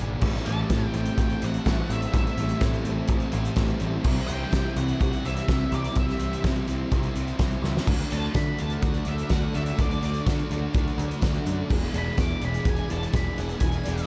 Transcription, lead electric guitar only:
0.46 0.95 A5 loud
0.96 1.19 G5 medium
1.20 1.44 G5 medium
1.45 1.93 F#5 medium
1.93 2.15 E5 medium
2.16 2.60 E5 medium
4.28 4.77 G5 loud
4.78 5.00 F#5 medium
5.01 5.25 F#5 medium
5.26 5.74 E5 loud
5.75 5.96 D5 medium
5.97 6.42 E5 medium
8.13 8.37 A5 medium
8.35 8.60 B5 loud
8.59 8.82 A5 medium
8.82 9.07 F#5 loud
9.08 9.32 E5 medium
9.31 9.56 F#5 medium
9.55 9.79 E5 medium
9.81 10.24 D5 medium
11.98 12.20 B5 loud
12.20 12.43 D6 loud
12.45 12.68 B5 loud
12.70 12.91 G#5 medium
12.91 13.15 A5 medium
13.16 13.39 B5 medium
13.38 13.59 F#5 medium
13.59 14.05 G#5 medium

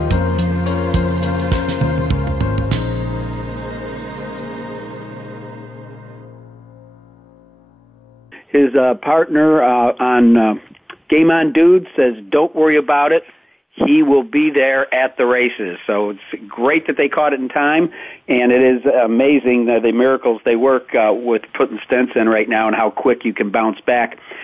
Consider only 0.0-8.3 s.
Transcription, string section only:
0.00 2.69 F3 medium
0.00 2.69 A#3 medium
0.10 2.70 C#3 medium
0.10 2.69 F4 medium
0.10 2.69 C5 medium
2.71 6.15 C#3 medium
2.71 6.14 G#3 medium
2.71 6.14 A#3 soft
2.71 6.15 D#4 medium
2.71 6.15 C5 soft

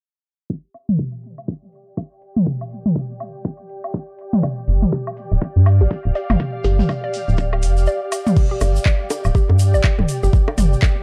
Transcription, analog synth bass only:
4.68 4.85 G1 medium
5.32 5.38 D1 loud
5.56 5.82 G2 medium
5.81 5.87 G1 medium
6.05 6.12 D1 loud
6.30 6.36 G1 loud
6.64 6.82 G1 medium
7.28 7.64 D1 medium
7.63 7.87 F1 loud
8.61 8.79 G1 medium
9.25 9.31 D1 loud
9.49 9.76 G2 medium
9.74 9.81 G1 medium
9.99 10.05 D1 loud
10.23 10.30 G1 loud
10.58 10.75 G1 loud

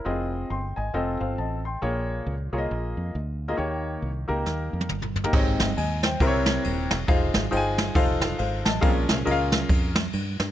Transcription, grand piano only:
0.00 0.31 E4 soft
0.00 0.30 A#4 medium
0.05 0.55 C4 medium
0.05 0.55 F4 medium
0.05 0.56 G#4 medium
0.05 0.50 D#5 medium
0.50 0.76 G5 soft
0.50 0.75 C6 medium
0.76 0.93 D#5 soft
0.76 1.18 G#5 medium
0.94 1.59 C4 medium
0.94 1.59 F4 medium
0.94 1.59 A4 medium
0.94 1.21 D#5 medium
1.20 1.37 C5 soft
1.20 1.37 F5 medium
1.38 1.64 D#5 medium
1.38 1.63 A5 medium
1.65 2.07 G5 soft
1.65 2.07 C6 medium
1.82 2.49 A#2 medium
1.82 2.32 A#3 medium
1.82 2.32 F4 medium
1.82 2.32 G#4 medium
1.82 2.32 C#5 medium
2.53 3.13 A#3 medium
2.53 3.14 F4 medium
2.53 3.13 G#4 medium
2.53 2.57 C#5 medium
2.58 3.16 D#5 medium
3.48 3.55 A#3 medium
3.48 3.55 F4 medium
3.48 3.55 G#4 medium
3.48 3.55 D#5 medium
3.57 4.24 D#3 medium
3.57 4.07 A#3 medium
3.57 4.07 D#4 medium
3.57 4.08 G4 medium
3.57 4.08 C#5 medium
4.28 4.89 A#3 medium
4.28 4.89 D#4 medium
4.28 4.89 G4 medium
4.28 4.89 A#4 medium
5.24 5.31 A#3 medium
5.24 5.31 D#4 medium
5.24 5.31 G4 medium
5.24 5.31 A#4 medium
5.33 6.00 G#2 medium
5.33 5.68 C4 medium
5.33 5.68 D#4 medium
5.33 5.68 G4 medium
5.33 5.68 G#4 medium
5.33 5.40 C#5 medium
5.39 5.71 D#5 loud
5.77 6.03 D#5 medium
5.77 6.02 G#5 medium
6.04 6.20 C5 medium
6.04 6.45 G5 medium
6.21 6.88 C3 medium
6.21 6.95 C4 medium
6.21 6.95 E4 medium
6.21 6.95 G4 medium
6.21 6.95 A#4 medium
6.21 6.28 C5 medium
6.27 6.98 C#5 loud
7.07 7.43 D#4 medium
7.07 7.43 F4 medium
7.07 7.43 G#4 medium
7.07 7.43 C5 medium
7.07 7.43 F5 medium
7.51 7.93 D#4 medium
7.51 7.94 F4 medium
7.51 7.95 G#4 medium
7.51 7.94 C5 medium
7.51 7.58 G5 medium
7.57 7.98 G#5 loud
7.95 8.69 D#4 loud
7.95 8.69 F4 medium
7.95 8.69 A4 medium
7.95 8.38 C5 medium
7.95 8.37 F5 loud
8.38 8.64 C5 medium
8.38 8.64 F5 medium
8.65 9.07 D#5 medium
8.65 9.07 A5 medium
8.81 9.48 A#2 medium
8.81 8.88 C4 medium
8.81 9.17 F4 medium
8.81 9.17 G#4 medium
8.81 9.17 A#4 medium
8.81 9.17 F5 loud
8.86 9.19 C#4 medium
9.25 9.95 C#4 medium
9.25 9.95 F4 medium
9.25 9.95 G#4 medium
9.25 9.95 A#4 medium
9.25 9.33 D#5 medium
9.31 9.98 F5 loud

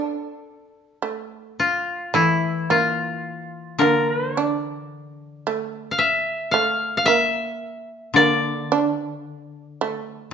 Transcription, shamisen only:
0.00 1.03 D4 medium
1.02 2.13 A3 soft
2.14 2.70 A3 soft
2.70 3.80 A#3 medium
3.81 4.36 A#3 soft
4.37 5.46 D4 medium
5.47 6.53 A3 medium
6.54 7.07 A3 medium
7.08 8.16 A#3 medium
8.18 8.71 A#3 medium
8.72 9.80 D4 medium
9.81 10.33 A3 medium

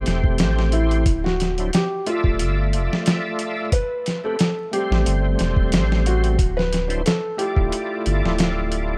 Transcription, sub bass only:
0.07 0.42 E1 medium
0.40 1.08 A1 medium
1.06 1.70 D1 medium
2.25 2.41 D1 medium
2.40 2.75 G1 loud
2.73 2.89 F1 medium
4.91 5.04 A1 loud
5.07 5.36 G1 loud
5.40 5.75 E1 medium
5.74 6.37 A1 medium
6.39 7.03 D1 medium
7.57 7.70 D1 loud
8.06 8.22 G1 loud
8.24 8.97 D1 medium

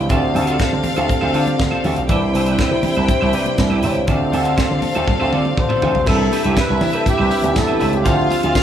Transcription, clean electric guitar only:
0.09 0.30 C4 medium
0.09 0.22 F4 medium
0.09 0.21 A4 medium
0.09 0.21 E5 loud
0.22 muted clean electric guitar stroke soft
0.34 0.47 C4 medium
0.34 0.47 F4 medium
0.34 0.47 A4 medium
0.34 0.46 E5 medium
0.47 0.58 C4 medium
0.47 0.59 F4 medium
0.47 0.59 A4 medium
0.47 0.60 E5 medium
0.59 0.80 C4 medium
0.59 0.72 F4 medium
0.59 0.71 A4 medium
0.59 0.70 E5 medium
0.72 muted clean electric guitar stroke soft
0.84 muted clean electric guitar stroke soft
0.97 1.07 C4 medium
0.97 1.08 F4 medium
0.97 1.09 A4 medium
0.97 1.09 E5 medium
1.09 muted clean electric guitar stroke medium
1.21 1.32 C4 medium
1.21 1.34 F4 medium
1.21 1.34 A4 medium
1.21 1.35 E5 medium
1.34 1.50 C4 medium
1.34 1.46 F4 medium
1.34 1.46 A4 medium
1.34 1.45 E5 medium
1.46 muted clean electric guitar stroke soft
1.59 muted clean electric guitar stroke soft
1.71 1.83 C4 medium
1.71 1.84 F4 medium
1.71 1.84 A4 medium
1.71 1.85 E5 medium
1.84 2.00 C4 medium
1.84 1.96 F4 medium
1.84 1.96 A4 medium
1.84 1.95 E5 medium
1.96 muted clean electric guitar stroke soft
2.09 2.29 E4 loud
2.09 2.22 G4 medium
2.09 2.22 B4 medium
2.09 2.21 E5 loud
2.22 muted clean electric guitar stroke soft
2.34 2.48 E4 medium
2.34 2.47 G4 medium
2.34 2.47 B4 medium
2.34 2.46 E5 medium
2.47 2.58 E4 medium
2.47 2.59 G4 medium
2.47 2.59 B4 medium
2.47 2.60 E5 medium
2.59 2.79 E4 medium
2.59 2.72 G4 medium
2.59 2.71 B4 medium
2.59 2.70 E5 medium
2.72 muted clean electric guitar stroke soft
2.84 muted clean electric guitar stroke soft
2.97 3.07 E4 soft
2.97 3.08 G4 medium
2.97 3.08 B4 medium
2.97 3.08 E5 medium
3.08 muted clean electric guitar stroke soft
3.21 3.32 E4 medium
3.21 3.33 G4 medium
3.21 3.33 B4 medium
3.21 3.34 E5 medium
3.33 3.50 E4 medium
3.33 3.46 G4 medium
3.33 3.46 B4 medium
3.33 3.45 E5 medium
3.46 muted clean electric guitar stroke soft
3.58 muted clean electric guitar stroke soft
3.70 3.81 E4 soft
3.70 3.82 G4 medium
3.70 3.82 B4 medium
3.70 3.83 E5 medium
3.82 4.03 E4 medium
3.82 3.95 G4 medium
3.82 3.95 B4 medium
3.82 3.94 E5 medium
3.95 muted clean electric guitar stroke soft
4.07 4.27 C4 medium
4.07 4.19 F4 medium
4.07 4.19 A4 medium
4.07 4.18 E5 medium
4.19 muted clean electric guitar stroke soft
4.32 4.45 C4 medium
4.32 4.44 F4 medium
4.32 4.44 A4 medium
4.32 4.43 E5 medium
4.44 4.55 C4 soft
4.44 4.56 F4 medium
4.44 4.56 A4 medium
4.44 4.57 E5 medium
4.56 4.77 C4 medium
4.56 4.69 F4 medium
4.56 4.69 A4 medium
4.56 4.68 E5 medium
4.69 muted clean electric guitar stroke soft
4.82 muted clean electric guitar stroke soft
4.95 5.06 C4 medium
4.95 5.06 F4 medium
4.95 5.07 A4 medium
4.95 5.07 E5 medium
5.07 muted clean electric guitar stroke soft
5.20 5.31 C4 medium
5.20 5.32 F4 medium
5.20 5.32 A4 medium
5.20 5.33 E5 medium
5.32 5.49 C4 medium
5.32 5.45 F4 medium
5.32 5.45 A4 medium
5.32 5.44 E5 medium
5.45 muted clean electric guitar stroke soft
5.57 muted clean electric guitar stroke soft
5.69 5.80 C4 medium
5.69 5.81 F4 soft
5.69 5.82 A4 medium
5.69 5.82 E5 medium
5.82 6.02 C4 medium
5.82 5.94 F4 medium
5.82 5.94 A4 medium
5.82 5.93 E5 medium
5.94 muted clean electric guitar stroke soft
6.06 6.26 E4 medium
6.06 6.19 G4 medium
6.06 6.19 B4 medium
6.06 6.18 E5 loud
6.19 muted clean electric guitar stroke soft
6.31 6.45 E4 medium
6.31 6.45 G4 medium
6.31 6.44 B4 medium
6.31 6.43 E5 medium
6.44 6.55 E4 medium
6.44 6.56 G4 medium
6.44 6.56 B4 medium
6.44 6.57 E5 medium
6.56 6.76 E4 medium
6.56 6.69 G4 medium
6.56 6.69 B4 medium
6.56 6.68 E5 medium
6.69 muted clean electric guitar stroke soft
6.81 muted clean electric guitar stroke soft
6.93 7.05 E4 medium
6.93 7.05 G4 medium
6.93 7.06 B4 medium
6.93 7.06 E5 medium
7.06 muted clean electric guitar stroke soft
7.18 7.29 E4 medium
7.18 7.30 G4 medium
7.18 7.30 B4 medium
7.18 7.31 E5 medium
7.30 7.47 E4 medium
7.30 7.43 G4 medium
7.30 7.42 B4 medium
7.30 7.41 E5 medium
7.43 muted clean electric guitar stroke soft
7.55 muted clean electric guitar stroke medium
7.67 7.78 E4 soft
7.67 7.79 G4 soft
7.67 7.79 B4 medium
7.67 7.80 E5 medium
7.80 8.00 E4 medium
7.80 7.93 G4 medium
7.80 7.92 B4 medium
7.80 7.91 E5 medium
7.92 muted clean electric guitar stroke soft
8.04 8.25 F4 medium
8.04 8.17 A4 loud
8.04 8.17 C5 medium
8.04 8.16 F5 medium
8.17 muted clean electric guitar stroke soft
8.30 8.43 F4 medium
8.30 8.42 A4 medium
8.30 8.42 C5 medium
8.30 8.41 F5 medium
8.42 8.53 F4 soft
8.42 8.54 A4 soft
8.42 8.55 C5 medium
8.42 8.55 F5 medium
8.54 8.62 F4 medium
8.54 8.62 A4 medium
8.54 8.62 C5 medium
8.54 8.62 F5 loud

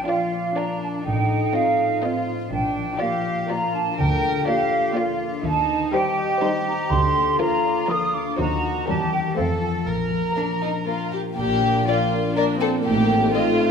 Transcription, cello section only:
0.07 0.55 F4 soft
0.56 1.04 D4 soft
1.05 2.03 D#4 soft
2.03 2.52 F4 soft
2.52 3.00 D4 soft
3.00 3.49 G4 soft
3.49 3.98 F4 soft
3.98 4.46 A#4 medium
4.47 4.94 G4 medium
4.96 5.44 F4 soft
5.44 5.93 D#4 medium
5.93 7.40 G4 medium
7.40 8.36 F4 medium
8.38 8.86 F#4 medium
8.87 9.36 G4 soft
9.36 9.85 A4 medium
9.87 11.13 A#4 soft
11.38 11.79 A#2 soft
12.86 13.26 A2 medium

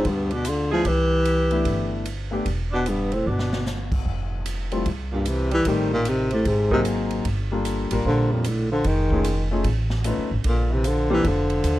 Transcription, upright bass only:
0.05 0.81 D2 medium
0.85 1.62 C2 medium
1.65 2.42 G1 medium
2.46 3.22 E1 medium
3.26 4.02 G1 medium
4.06 4.82 F1 medium
4.86 5.62 C2 medium
5.66 6.42 A1 medium
6.45 7.21 G#1 medium
7.25 7.87 G1 medium
7.91 8.04 G#1 medium
8.05 8.81 A#1 medium
8.85 9.61 F1 medium
9.64 10.14 A1 medium
10.18 10.30 C#2 medium
10.31 10.44 G#1 medium
10.44 11.20 A#1 medium
11.25 11.62 F1 medium
11.64 11.79 D#2 medium

